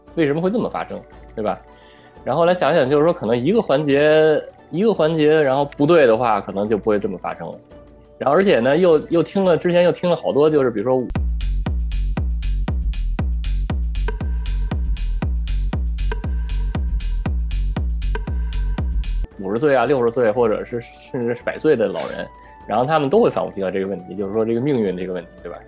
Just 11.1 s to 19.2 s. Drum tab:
HH |--o---o---o---o-|--o---o---o---o-|--o---o---o---o-|--o---o---o---o-|
SD |----------------|-------r--------|-------r--------|-------r--------|
BD |o---o---o---o---|o---o---o---o---|o---o---o---o---|o---o---o---o---|